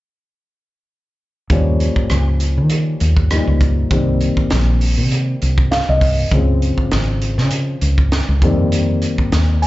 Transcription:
1.50 fretless electric bass D#2, grand piano F3 G3 A#3 C#4, kick, closed hi-hat
1.80 closed hi-hat
1.96 muted fretless electric bass stroke, kick
2.10 fretless electric bass C#2, cross-stick, closed hi-hat
2.40 closed hi-hat
2.57 fretless electric bass D#3
2.70 closed hi-hat
3.00 fretless electric bass D#2, closed hi-hat
3.17 kick
3.31 grand piano F3 G3 A#3 D#4, cross-stick, closed hi-hat
3.47 fretless electric bass C#2
3.61 kick, closed hi-hat
3.91 fretless electric bass C2, grand piano D#3 G3 A#3 C4, kick, closed hi-hat
4.21 closed hi-hat
4.37 muted fretless electric bass stroke, kick
4.50 fretless electric bass A#1, snare, closed hi-hat
4.81 open hi-hat
4.98 fretless electric bass C3
5.11 closed hi-hat
5.42 fretless electric bass C2, closed hi-hat
5.58 kick
5.71 grand piano F5, snare, closed hi-hat
5.89 fretless electric bass C2, grand piano D#5
6.01 kick, open hi-hat
6.32 fretless electric bass C#2, grand piano C#3 F3 G#3 C4, kick, closed hi-hat
6.62 closed hi-hat
6.78 muted fretless electric bass stroke, kick
6.91 fretless electric bass G#1, snare, closed hi-hat
7.22 closed hi-hat
7.38 fretless electric bass C#3, snare
7.51 closed hi-hat
7.81 fretless electric bass C#2, closed hi-hat
7.98 kick
8.12 snare, closed hi-hat
8.29 fretless electric bass C#2
8.42 fretless electric bass F2, grand piano D#3 G3 A#3 C4, kick, closed hi-hat
8.72 closed hi-hat
9.02 closed hi-hat
9.18 muted fretless electric bass stroke, kick
9.32 fretless electric bass D#2, snare, closed hi-hat
9.62 grand piano G#5, open hi-hat

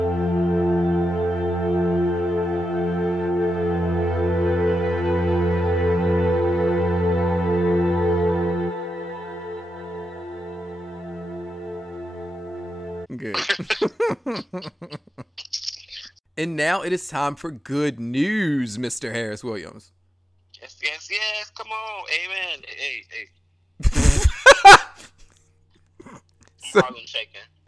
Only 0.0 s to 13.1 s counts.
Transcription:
Already playing: cello section F2, analog synth pad F3 F4 A4 E5 G5
2.64 cello section F2, analog synth pad F3
3.52 analog synth pad B4
8.74 cello section F2
9.13 analog synth pad F4 E5
9.38 analog synth pad G5

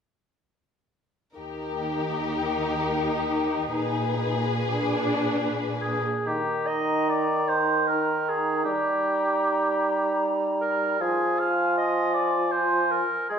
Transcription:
1.35 cello section D#2, viola section D#4, violin section G4 A#4
3.75 cello section A#2, violin section G#4 B4
4.53 viola section D4
5.81 oboe G#4
6.25 bassoon D#3, clarinet D#4, oboe G4, flute A#5
6.67 oboe D#5
7.09 oboe D5
7.49 oboe C5
7.87 clarinet D#4, oboe A#4, flute A#5
8.28 oboe G#4
8.64 bassoon G3, clarinet D#4, oboe G4, flute A#5
10.61 oboe A#4
10.99 bassoon F3, clarinet F4, oboe G#4, flute G#5
11.39 oboe F5
11.78 oboe D#5
12.14 oboe D5
12.52 clarinet F4, oboe C5, flute G#5
12.91 oboe A#4
13.29 bassoon G#3, clarinet F4, oboe G#4, flute G#5

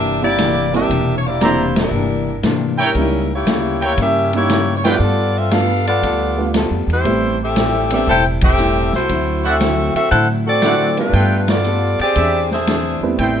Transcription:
Already playing: upright bass G1, hollow-body jazz guitar C3 E3 A#3 D4, saxophone section D4 G4 A#4 E5
0.22 grand piano G3 A#3 C4 D4 E4, saxophone section A#3 E4 G4 D5
0.37 hollow-body jazz guitar C3 E3 A#3 D4, snare, hi-hat pedal, ride
0.73 grand piano G3 A#3 C4 D4 E4, saxophone section D4 G4 A#4 E5, ride
0.89 upright bass E1, hollow-body jazz guitar C3 E3 A#3 D4, kick, ride
1.16 saxophone section C#5
1.27 saxophone section A#3 E4 G4 D5
1.40 hollow-body jazz guitar C3 E3 A#3 D4, grand piano G3 A#3 C4 D4 E4, saxophone section A#3 E4 G4, trumpet section E4 C5 D5 A#5, snare, hi-hat pedal, ride
1.44 saxophone section C5
1.76 saxophone section G3 D4 E4, snare, ride
1.80 saxophone section A#4
1.91 upright bass G1, hollow-body jazz guitar C3 E3 A#3
1.95 hollow-body jazz guitar D4
2.43 upright bass G#2, hollow-body jazz guitar C3 E3 A#3 D4, snare, hi-hat pedal, ride
2.78 trumpet section E4 A#4 C#5 G5
2.84 saxophone section G3 C#4 E4 A#4
2.95 upright bass C#2, hollow-body jazz guitar C#3 G3 A#3, grand piano G3 A#3 C#4 D#4 E4, kick, ride
2.99 hollow-body jazz guitar E4
3.35 saxophone section A#3 E4 G4 C#5
3.45 upright bass D2, hollow-body jazz guitar C#3 G3 A#3 E4, snare, hi-hat pedal, ride
3.81 trumpet section E4 A#4 C#5 G5, ride
3.86 saxophone section A#3 E4 G4 C#5
3.97 upright bass G2, hollow-body jazz guitar C#3 G3 A#3 E4, kick, ride
4.02 saxophone section C#4 G4 A#4 E5
4.33 grand piano G3 A#3 C#4 D#4 G4, saxophone section E4 G4 C#5, ride
4.37 saxophone section A#3
4.49 hollow-body jazz guitar C#3 G3 A#3 E4, snare, hi-hat pedal, ride
4.77 saxophone section C#5
4.84 grand piano G3 A3 B3 D4 E4, saxophone section B3 F4 A4 D5, trumpet section F4 A4 B4 G5, snare, ride
5.00 upright bass G2, hollow-body jazz guitar G3 B3 F4
5.04 hollow-body jazz guitar A4
5.37 saxophone section C4 F4 A4 E5
5.50 hollow-body jazz guitar G3 B3 F4 A4, grand piano G3 A3 B3 D4 F4, saxophone section D4 A4 B4 F5, snare, hi-hat pedal, ride
5.87 saxophone section B3 F4 A4 D5, ride
6.02 upright bass D2, hollow-body jazz guitar G3 B3 F4 A4, kick, ride
6.37 grand piano G3 A3 B3 D4 F4
6.54 hollow-body jazz guitar G3 B3 F4 A4, snare, hi-hat pedal, ride
6.71 upright bass F2
6.88 upright bass E2, ride
6.93 saxophone section A3 E4 G4 C5
7.05 upright bass A1, hollow-body jazz guitar A2 G3 C4 E4, grand piano G3 A3 B3 C4 E4, kick, ride
7.43 saxophone section C4 G4 A4 E5
7.56 hollow-body jazz guitar A2 G3 C4 E4, snare, hi-hat pedal, ride
7.90 grand piano G3 A3 B3 C4 D4, saxophone section G4 A4 E5, ride
7.94 saxophone section C4
8.07 upright bass E1, hollow-body jazz guitar A2 G3 C4 E4, saxophone section E4 A4 C5 G5, kick
8.41 saxophone section C4 G4 A4 E5, kick, ride
8.57 hollow-body jazz guitar A2 G3 C4 E4, hi-hat pedal
8.93 upright bass C2, saxophone section A3 E4 F#4 C5, snare
9.09 upright bass D2, hollow-body jazz guitar D3 F#3 C4 E4, kick, ride
9.44 saxophone section C4 F#4 A4 E5, trumpet section E4 C5 D5 F#5
9.60 hollow-body jazz guitar D3 F#3 C4 E4, snare, hi-hat pedal, ride
9.95 saxophone section C4 F#4 A4 E5, muted upright bass stroke, ride
10.11 upright bass A2, hollow-body jazz guitar D3 F#3 C4 E4, saxophone section E4 A4 C5 F#5, kick, ride
10.47 saxophone section C4 F#4 A4 D5
10.62 hollow-body jazz guitar D3 F#3 C4 E4, trumpet section E4 C5 D5 F#5, snare, hi-hat pedal, ride
10.97 grand piano G3 A3 B3 D4 F4, saxophone section A3 D4 F4 B4, ride
11.13 upright bass G2, hollow-body jazz guitar G3 B3 F4, trumpet section F4 A4 B4 G5, kick, ride
11.17 hollow-body jazz guitar A4
11.48 saxophone section B3 F4 A4 D5, snare, ride
11.63 hollow-body jazz guitar G3 B3 F4, hi-hat pedal
11.68 hollow-body jazz guitar A4
11.99 saxophone section C4 G4 G#4 D5, muted upright bass stroke, ride
12.15 upright bass E2, hollow-body jazz guitar E3 C4 D4, trumpet section E4 C5 D5 E5, kick, ride
12.20 hollow-body jazz guitar G#4
12.51 saxophone section D4 G#4 C5 E5, snare
12.67 hollow-body jazz guitar E3 C4 D4 G#4, snare, hi-hat pedal, ride
13.01 upright bass E2, grand piano G3 A3 B3 C4 E4
13.18 upright bass A1, hollow-body jazz guitar A2 G3 C4 E4, trumpet section E4 A4 C5 G5, kick, ride

